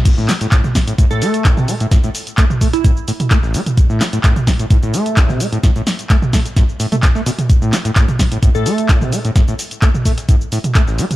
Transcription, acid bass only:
\new Staff \with { instrumentName = "Acid bass" } { \clef bass \time 4/4 \key a \minor \tempo 4 = 129 r16 a,16 a16 a,16 a,16 r16 c16 a,16 a,16 a,16 a8 a,16 c16 a16 a,16 | a,16 a,16 r8 a16 r16 a16 r16 a,16 r16 a,16 r16 a16 a,,16 a16 r16 | r16 a,16 a16 a,16 a,16 r16 c16 a,16 a,16 a,16 a8 a,16 c16 a16 a,16 | a,16 a,16 r8 a16 r16 a16 r16 a,16 r16 a,16 a16 a,,16 a16 b,16 r16 |
r16 a,16 a16 a,16 a,16 r16 c16 a,16 a,16 a,16 a8 a,16 c16 a16 a,16 | a,16 a,16 r8 a16 r16 a16 r16 a,16 r16 a,16 r16 a16 a,,16 a16 r16 | }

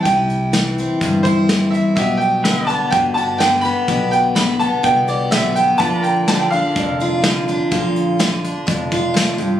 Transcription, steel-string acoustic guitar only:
\new Staff \with { instrumentName = "Steel-string acoustic guitar" } { \clef bass \time 4/4 \key g \mixolydian \tempo 4 = 125 << { e'4. c'4 e'4 c'8 | g'4. b4 g'4 b8 | g'4. b4 g'4 b8 | f'4. d'4 f'4 d'8 |
f'4. d'4 f'4. | } \\ { c4 e4 g,4 e4 | b,4 d4 b,4 d4 | b,4 d4 b,4 d4 | bes,4 d4 f,4 d4 |
bes,4 d4 f,4 a,8 g,8 | } >> }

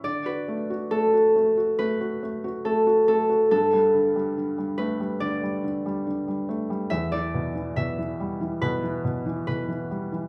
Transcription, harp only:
\new Staff \with { instrumentName = "Harp" } { \time 4/4 \key d \major \tempo 4 = 70 d''16 b'8. a'4 b'4 a'8 a'8 | a'4 r8 b'8 d''4 r4 | e''16 d''8. e''4 b'4 b'4 | }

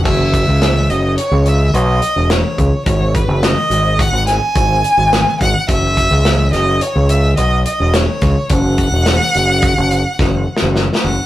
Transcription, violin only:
\new Staff \with { instrumentName = "Violin" } { \time 5/4 \key gis \phrygian \tempo 4 = 106 e''4. dis''8 cis''8 e''8 dis''4 cis''4 | cis''8 b'8 dis''4 fis''8 gis''2 fis''8 | e''4. dis''8 cis''8 e''8 dis''8 dis''8 cis''4 | fis''1 r8 fis''8 | }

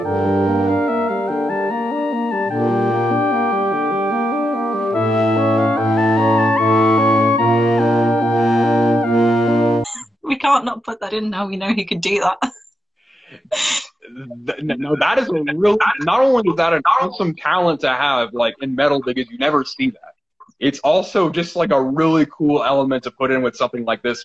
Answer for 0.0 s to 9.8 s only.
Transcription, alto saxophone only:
\new Staff \with { instrumentName = "Alto saxophone" } { \time 3/4 \key g \dorian \tempo 4 = 73 bes'2~ bes'8 r8 | g'2. | a'8 cis''8 a'8 cis''8 a'8 cis''8 | f'8 bes'8 f'8 bes'8 f'8 bes'8 | }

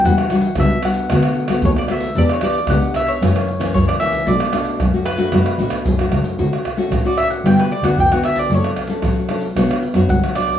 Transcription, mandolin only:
\new Staff \with { instrumentName = "Mandolin" } { \time 4/4 \key b \minor \tempo 4 = 114 fis''4 e''8 fis''4. cis''16 d''16 e''8 | d''16 cis''16 d''8 fis''8 e''16 cis''4~ cis''16 cis''16 d''16 e''8 | d''4 r8 b'4. r4 | \key d \major r4 r16 d''16 e''16 fis''16 g''16 b'16 d''16 fis''16 g''16 fis''16 e''16 d''16 |
cis''8 r2 r8 fis''8 d''8 | }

